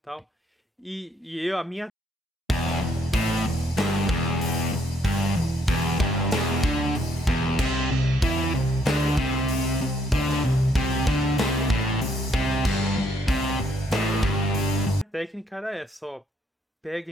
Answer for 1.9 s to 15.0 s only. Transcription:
2.50 E1 E2, kick, open hi-hat
2.67 snare
2.82 E1 E2
3.13 A1 A2, kick, open hi-hat
3.46 E1 E2
3.77 G1 G2, snare, open hi-hat
4.09 E1 E2, kick
4.41 open hi-hat
4.73 E1 E2
5.04 G1 G2, kick, open hi-hat
5.37 E1 E2
5.68 E1 E2, kick, open hi-hat
5.99 G1 G2, kick
6.31 E1 E2, snare, open hi-hat
6.63 D2 D3, kick
6.95 E1 E2, open hi-hat
7.27 E1 E2, kick
7.59 C2 C3, kick, crash
7.92 C2 C3
8.22 E2 E3, kick, open hi-hat
8.55 C2 C3
8.86 D2 D3, snare, open hi-hat
9.17 C2 C3, kick
9.48 open hi-hat
9.81 C2 C3
10.12 D2 D3, kick, open hi-hat
10.29 snare
10.45 C2 C3
10.75 C2 C3, kick, open hi-hat
11.07 D2 D3, kick
11.38 C2 C3, snare, open hi-hat
11.70 A1 A2, kick
12.01 C2 C3, open hi-hat
12.33 C2 C3, kick
12.65 G1 G2, kick, crash
12.97 G1 G2
13.28 C2 C3, kick, open hi-hat
13.60 G1 G2
13.91 A1 A2, snare, open hi-hat
14.23 G1 G2, kick
14.54 open hi-hat
14.87 G1 G2

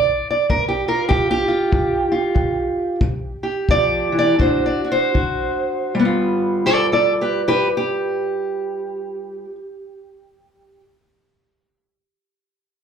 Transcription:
Already playing: D3 D5
0.31 D5
0.50 G2 A#4, kick
0.68 G4
0.88 F4 A#4
1.09 G2 G4, kick
1.31 G4
1.48 F4
1.72 G2, kick
2.12 F4
2.35 G2, kick
3.01 G3, kick
3.43 G4
3.69 F3 D5, kick
4.12 E3
4.19 D5
4.39 D3 D4 F#4 C5, kick
4.66 D5
4.84 F#4
4.92 C5
5.14 D3 F#4, kick
5.95 G3
5.99 B3
6.05 F4
6.66 A4 D5
6.92 A4 D5
7.21 G4 B4
7.48 G4 B4
7.77 G4

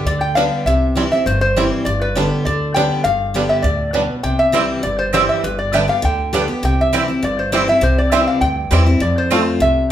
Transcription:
0.06 D2 D3 D5
0.21 G5
0.35 D3 G3 B3 D4 G4 F5
0.66 C2 C3 E5
0.95 E3 G3 C4 E4
1.12 C4 E4 E5
1.26 G1 G2 C5
1.41 C5
1.56 E3 G3 C4 E4
1.85 G1 G2 D5
2.02 B4
2.15 D3 G3 B3 D4 G4
2.45 D2 D3 D5
2.74 D3 G3 B3 D4 G4 G5
3.04 G1 G2 F5
3.34 D3 G3 B3 D4 G4
3.49 E5
3.62 D2 A2 D5
3.93 B2 G3 B3 D4 B4
4.23 C2 C3 G5
4.39 E5
4.52 E3 G3 C4 E4 C5 G5
4.83 G1 G2 D5
4.99 C5
5.13 E3 G3 C4 E4 C5 G5
5.29 E5
5.44 G1 G2 B4
5.59 D5
5.73 D3 G3 B3 D4 G4 D5 E5 G5
5.88 B3 G4 F5
6.02 D2 D3 G5
6.33 D3 G3 B3 D4 G4 D5 G5
6.48 B3 G4
6.63 C2 C3 G5
6.81 E5
6.93 E3 G3 C4 E4 C5 G5
7.08 C4 E4
7.23 G1 G2 D5
7.39 C5
7.52 E3 G3 C4 E4 C5 G5
7.68 C4 E4 E5
7.81 C2 C3 C5
7.98 D5
8.12 E3 G3 C4 E4 C5 E5 G5
8.28 F5
8.41 D2 G2 G5
8.71 E2 E3 G3 C4 E4 C5 G5
8.86 C4 E4
9.00 F2 D5
9.18 C5
9.30 F3 A3 C4 F4 C5 A5
9.60 C2 C3 E5

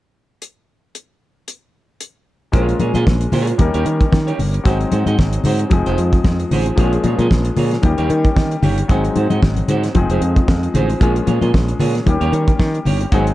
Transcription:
0.42 closed hi-hat
0.95 closed hi-hat
1.48 closed hi-hat
2.01 closed hi-hat
2.52 A#1 G#3 A#3 C#4 F4 G#4 A#4 C#5, kick, closed hi-hat, muted conga
2.68 muted clean electric guitar stroke, closed hi-hat
2.79 A#2 F4 G#4 C#5, closed hi-hat, muted conga, high conga
2.94 A#2 F4 G#4 D#5, closed hi-hat, high conga
3.07 A#1, kick, snare
3.21 muted clean electric guitar stroke, closed hi-hat
3.32 A#2 F4 G#4 C#5, open hi-hat, muted conga, low conga
3.47 muted clean electric guitar stroke, closed hi-hat
3.58 D#2 G3 A#3 C#4 D#4 A#4, muted clean electric guitar stroke, kick, closed hi-hat, high conga
3.74 D#2 D#4 G4 C#5, closed hi-hat
3.85 D#3, muted clean electric guitar stroke, closed hi-hat, muted conga
4.01 muted clean electric guitar stroke, kick, closed hi-hat
4.12 D#3, muted clean electric guitar stroke, kick, snare, muted conga, high conga
4.27 D#4 G4 C#5, closed hi-hat
4.39 G1, muted clean electric guitar stroke, open hi-hat, low conga
4.54 muted clean electric guitar stroke, closed hi-hat
4.63 G#1 F#3 G#3 C4 D#4 F#4 G#4 C5, kick, closed hi-hat, muted conga
4.80 muted clean electric guitar stroke, closed hi-hat
4.92 G#2 D#4 F#4 C5, closed hi-hat, high conga
5.06 G#2 D#4 F#4 D#5, closed hi-hat, high conga
5.18 G#1, kick, snare, muted conga
5.33 muted clean electric guitar stroke, closed hi-hat
5.44 G#2 D#4 F#4 C5, open hi-hat, muted conga, low conga
5.59 muted clean electric guitar stroke, closed hi-hat
5.70 F1 F3 G#3 C4 D#4 G#4, muted clean electric guitar stroke, kick, closed hi-hat, high conga
5.86 F1 D#4 G#4 C5, closed hi-hat
5.97 F2, muted clean electric guitar stroke, closed hi-hat, muted conga
6.13 muted clean electric guitar stroke, kick, closed hi-hat
6.24 F2, muted clean electric guitar stroke, kick, snare, muted conga, high conga
6.40 muted clean electric guitar stroke, closed hi-hat
6.51 A1 D#4 G#4 C5, open hi-hat, low conga
6.66 muted clean electric guitar stroke, closed hi-hat
6.76 A#1 F3 G#3 A#3 C4 F4 G#4 C#5, kick, closed hi-hat, muted conga
6.85 C#4
6.93 muted clean electric guitar stroke, closed hi-hat
7.04 A#2 F4 G#4 C#5, closed hi-hat, muted conga, high conga
7.18 A#2 F4 G#4 D#5, closed hi-hat, high conga
7.30 A#1, kick, snare, muted conga
7.45 muted clean electric guitar stroke, closed hi-hat
7.57 A#2 F4 G#4 C#5, open hi-hat, muted conga, low conga
7.71 muted clean electric guitar stroke, snare, closed hi-hat
7.82 D#2 D#3 G3 A#3 C#4 G4, muted clean electric guitar stroke, kick, closed hi-hat, high conga
7.98 D#2 D#4 G4 C#5, closed hi-hat
8.10 D#3, muted clean electric guitar stroke, closed hi-hat, muted conga
8.25 muted clean electric guitar stroke, kick, closed hi-hat
8.36 D#3, muted clean electric guitar stroke, kick, snare, muted conga, high conga
8.51 muted clean electric guitar stroke, closed hi-hat
8.62 G1 D#4 G4 C#5, open hi-hat, low conga
8.78 muted clean electric guitar stroke, closed hi-hat
8.88 G#1 F#3 G#3 C4 D#4 F#4 G#4 C5, kick, closed hi-hat, muted conga
9.04 muted clean electric guitar stroke, closed hi-hat
9.16 G#2 D#4 F#4 C5, closed hi-hat, high conga
9.30 G#2 D#4 F#4 D#5, closed hi-hat, high conga
9.42 G#1, kick, snare, muted conga
9.56 muted clean electric guitar stroke, closed hi-hat, high conga
9.68 G#2 D#4 F#4 C5, closed hi-hat, muted conga, low conga
9.83 muted clean electric guitar stroke, snare, closed hi-hat
9.94 F1 F3 G#3 C4 D#4 G#4, muted clean electric guitar stroke, kick, closed hi-hat, muted conga, high conga
10.09 F1 D#4 G#4 C5, closed hi-hat
10.21 F2, muted clean electric guitar stroke, closed hi-hat
10.36 muted clean electric guitar stroke, kick, closed hi-hat
10.48 F2, muted clean electric guitar stroke, kick, snare, high conga
10.63 muted clean electric guitar stroke, closed hi-hat
10.74 A1 D#4 G#4 C5, closed hi-hat, muted conga, low conga
10.89 muted clean electric guitar stroke, closed hi-hat
11.00 A#1 F3 G#3 A#3 C#4 F4 G#4 C#5, kick, closed hi-hat, muted conga
11.15 muted clean electric guitar stroke, closed hi-hat
11.26 A#2 F4 G#4 C#5, closed hi-hat, muted conga, high conga
11.41 A#2 F4 G#4 D#5, closed hi-hat, high conga
11.54 A#1, kick, snare, muted conga
11.68 muted clean electric guitar stroke, closed hi-hat
11.79 A#2 F4 G#4 C#5, open hi-hat, low conga
11.95 muted clean electric guitar stroke, snare, closed hi-hat
12.06 D#2 D#3 G3 A#3 C#4 G4, muted clean electric guitar stroke, kick, closed hi-hat, muted conga, high conga
12.21 D#2 D#4 G4 C#5, closed hi-hat
12.32 D#3, muted clean electric guitar stroke, closed hi-hat, muted conga
12.48 muted clean electric guitar stroke, kick, closed hi-hat
12.59 D#3, muted clean electric guitar stroke, kick, snare, muted conga, high conga
12.74 muted clean electric guitar stroke, closed hi-hat
12.85 G1 D#4 G4 C#5, open hi-hat, muted conga, low conga
13.01 muted clean electric guitar stroke, closed hi-hat
13.12 G#1 F#3 G#3 B3 D#4 F#4 G#4 C5, kick, closed hi-hat
13.20 C4
13.27 muted clean electric guitar stroke, closed hi-hat

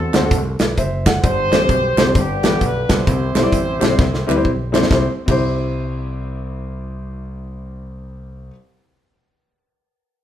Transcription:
Already playing: D3 C4 F#4 A4
0.14 D2 A3 C4 D4 F#4 C5, snare, clap, closed hi-hat
0.23 A3 C4 D4 F#4 A4
0.31 C2, kick, closed hi-hat
0.59 B1 B4 D5, snare, clap, closed hi-hat
0.77 F#1 C5 E5, kick, closed hi-hat
1.06 D5 F#5, kick, snare, clap, closed hi-hat
1.23 G1 G2 G4 C5, kick, closed hi-hat
1.50 A1 G3 C4 D4 G4 C5, snare, clap, closed hi-hat
1.60 G3 C4 D4 G4 C5
1.69 B1, kick, closed hi-hat
1.97 C2 G3 C4 D4 G4 C5, snare, clap, closed hi-hat
2.06 G3 C4 D4 G4 C5
2.15 G1 G2 B3 D4 G4, kick, closed hi-hat
2.43 A1 G3 B3 D4 G4 B4, snare, clap, closed hi-hat
2.52 G3 B3 D4 G4 A4
2.61 B1 B4, kick, closed hi-hat
2.89 C2 G3 B3 D4 E4 G4 B4, kick, snare, clap, closed hi-hat
2.93 C5
3.07 C2 C3, kick, closed hi-hat
3.35 B1 G3 C4 E4 G4 C5, snare, clap, closed hi-hat
3.42 G3 C4 E4 G4 D5
3.52 A1, kick, closed hi-hat
3.79 B1 G3 C4 E4 G4 C5, snare, clap, closed hi-hat
3.89 G3 C4 E4 G4 C5
3.99 C2, kick, snare
4.14 snare
4.27 D2 G3 C4 E4 G4 B4, clap
4.35 G3 C4 E4 G4 C5
4.45 B1, kick
4.72 G3 C4 E4 G4 C5, snare, clap
4.83 snare
4.88 C2 C4 E4, kick, snare, clap
4.92 G4 C5
5.26 C2 C4 E4 G4, kick, clap, crash
5.31 C5

